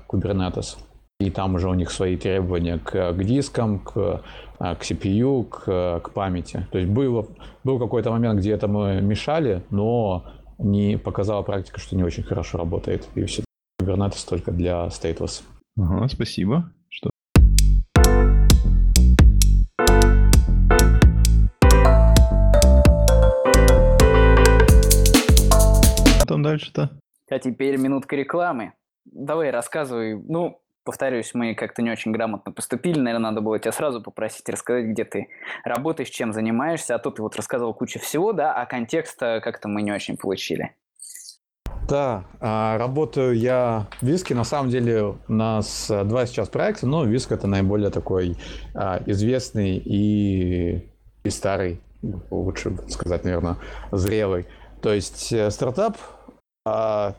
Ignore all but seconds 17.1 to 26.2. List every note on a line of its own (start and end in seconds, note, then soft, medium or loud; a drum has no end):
17.36 17.74 G1 medium
17.36 kick loud
17.59 closed hi-hat loud
17.73 17.79 F1 medium
17.96 18.03 B3 medium
17.96 18.03 F4 medium
17.96 18.03 A4 medium
17.96 kick loud
18.04 18.58 G1 medium
18.04 18.18 B3 medium
18.04 18.18 F4 medium
18.04 18.18 A4 medium
18.04 closed hi-hat loud
18.50 kick loud
18.50 closed hi-hat loud
18.64 18.92 F1 medium
18.96 19.14 B1 medium
18.96 closed hi-hat loud
19.19 19.57 G1 medium
19.19 kick loud
19.42 closed hi-hat loud
19.56 19.62 F1 medium
19.79 19.86 B3 medium
19.79 19.86 F4 medium
19.79 19.86 A4 medium
19.87 20.41 G1 loud
19.87 20.02 B3 medium
19.87 20.02 F4 medium
19.87 20.02 A4 medium
19.87 closed hi-hat loud
20.02 closed hi-hat medium
20.33 kick loud
20.33 closed hi-hat loud
20.48 20.75 F1 medium
20.71 20.78 B3 medium
20.71 20.78 F4 medium
20.71 20.78 A4 medium
20.79 20.97 A1 medium
20.79 closed hi-hat loud
21.02 21.41 A1 medium
21.02 kick loud
21.25 closed hi-hat loud
21.39 21.45 G1 medium
21.62 21.69 C4 medium
21.62 21.69 G4 medium
21.62 21.69 B4 medium
21.62 kick loud
21.71 22.24 A1 loud
21.71 21.85 C4 medium
21.71 21.85 G4 medium
21.71 21.85 B4 medium
21.71 closed hi-hat medium
21.85 22.01 E5 medium
22.17 kick loud
22.17 closed hi-hat loud
22.31 22.58 G1 medium
22.54 23.06 D5 medium
22.62 22.80 C2 loud
22.62 closed hi-hat loud
22.85 23.24 A1 medium
22.85 kick loud
23.08 23.17 C5 medium
23.08 closed hi-hat loud
23.22 23.28 G1 medium
23.22 23.28 C5 medium
23.45 23.52 C4 medium
23.45 23.52 G4 medium
23.45 23.52 B4 medium
23.54 23.76 A1 loud
23.54 23.68 C4 medium
23.54 23.68 G4 medium
23.54 23.68 B4 medium
23.54 closed hi-hat medium
23.68 23.98 C5 medium
23.68 closed hi-hat medium
23.77 24.01 E1 medium
24.00 24.64 A1 loud
24.00 24.12 C4 medium
24.00 24.12 G4 medium
24.00 24.37 A4 medium
24.00 24.12 B4 medium
24.00 kick loud
24.00 closed hi-hat loud
24.14 24.31 C4 medium
24.14 24.31 G4 medium
24.14 24.31 B4 loud
24.37 24.54 C4 medium
24.37 24.54 G4 medium
24.37 24.54 B4 loud
24.37 cross-stick medium
24.46 cross-stick medium
24.46 closed hi-hat loud
24.60 cross-stick medium
24.68 25.07 G1 loud
24.68 kick loud
24.68 cabasa medium
24.83 closed hi-hat soft
24.83 cabasa soft
24.91 closed hi-hat loud
24.91 cabasa medium
25.06 25.12 F1 medium
25.06 closed hi-hat medium
25.06 cabasa soft
25.14 snare loud
25.14 cabasa medium
25.29 kick loud
25.29 cabasa soft
25.37 25.90 G1 loud
25.37 closed hi-hat loud
25.37 cabasa medium
25.51 25.67 E5 medium
25.51 closed hi-hat medium
25.51 cabasa soft
25.60 cabasa medium
25.74 cabasa soft
25.83 kick loud
25.83 snare medium
25.83 closed hi-hat loud
25.83 cabasa loud
25.97 26.23 F1 medium
25.97 closed hi-hat medium
25.97 cabasa soft
26.06 snare loud
26.06 cabasa soft
26.20 26.23 D5 medium
26.20 closed hi-hat medium